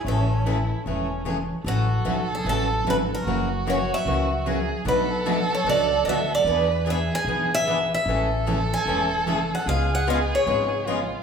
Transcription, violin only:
X:1
M:4/4
L:1/8
Q:"Swing" 1/4=150
K:A
V:1 name="Violin"
C2 E2 C3 z | A8 | F6 G2 | A8 |
B2 G4- G z | A8 | G6 ^E2 |]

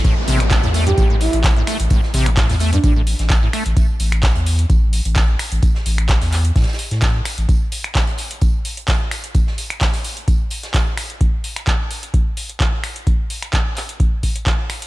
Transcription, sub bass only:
X:1
M:4/4
L:1/16
Q:"Swing 16ths" 1/4=129
K:Am
V:1 name="Sub bass" clef=bass
z2 A,,,3 E,,3 A,,,3 A,,,3 z A,,, | z2 A,,,3 E,,3 A,,,3 A,,,3 z A,,, | z2 A,,,3 E,,3 A,,,3 A,,,3 z A,,, | z2 A,,,3 E,,3 A,, z2 A,,3 z A,,, |
z16 | z16 | z16 | z16 |]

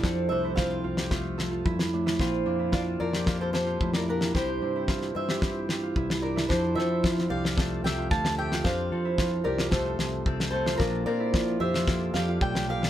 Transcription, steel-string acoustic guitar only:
X:1
M:4/4
L:1/16
Q:1/4=112
K:F
V:1 name="Steel-string acoustic guitar"
[df]2 [ce]2 [cf]8 z4 | z4 [df]2 [Bd]3 [Ac] [Ac]3 [Bd] [GB]2 | [Gc]6 [ce]8 [Bd]2 | [Ac]2 [ce]4 [df]4 [eg]2 [fa]2 [eg]2 |
[cf]6 [Bd]2 [Ac]4 z2 [Ac]2 | [FB]2 [Bd]4 [ce]4 [df]2 [dg]2 [df]2 |]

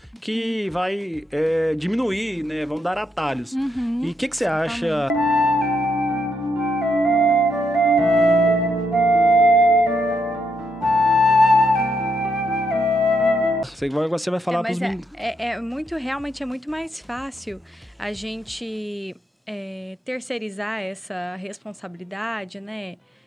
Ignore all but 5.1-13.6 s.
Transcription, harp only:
X:1
M:3/4
L:1/16
Q:1/4=63
K:Cmix
V:1 name="Harp"
[C,,CDF] D F D B, D F D B, C B, D | B,,, E A E B, E A E B, C B, E | C,, E G E B, E G E B, C B, E |]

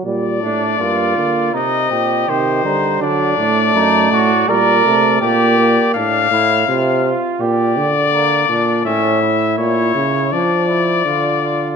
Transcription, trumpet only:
X:1
M:4/4
L:1/8
Q:1/4=82
K:Gm
V:1 name="Trumpet"
d4 e2 c2 | d4 d2 d2 | f3 z d4 | =e2 ^c2 d4 |]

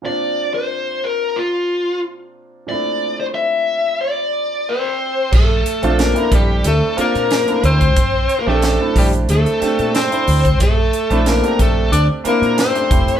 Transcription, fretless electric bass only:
X:1
M:4/4
L:1/16
Q:1/4=91
K:Bblyd
V:1 name="Fretless electric bass" clef=bass
z16 | z16 | B,,,2 z B,,,2 z B,,,2 D,, z2 B,,2 z D,,2 | B,,,2 z B,,,2 z B,,,2 D,, z2 B,,2 z D,,2 |
B,,,2 z B,,,2 z B,,,2 D,, z2 B,,2 z F,,, z |]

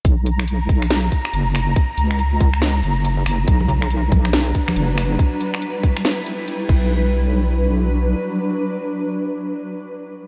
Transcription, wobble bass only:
X:1
M:4/4
L:1/8
Q:"Swing 16ths" 1/4=140
K:Bm
V:1 name="Wobble bass" clef=bass
B,,,3 B,,,2 z F,,,2 | z C,,4 F,,,2 F,,, | B,,,3 B,,,2 z F,,,2 | z6 z B,,,- |
B,,,6 z2 | z8 |]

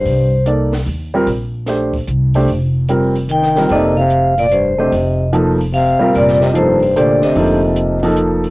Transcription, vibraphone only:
X:1
M:3/4
L:1/8
Q:"Swing" 1/4=148
K:Fmix
V:1 name="Vibraphone"
c2 z4 | z6 | z4 g2 | e f2 d c e- |
e2 z2 f2 | d e c2 d e- | e4 z2 |]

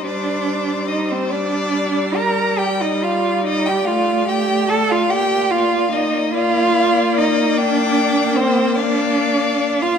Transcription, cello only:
X:1
M:12/8
L:1/16
Q:3/8=48
K:Gm
V:1 name="Cello"
D4 E C D4 B2 G E F2 E G F2 G2 A F | G2 F2 E2 F4 E2 D4 C2 D4- D F |]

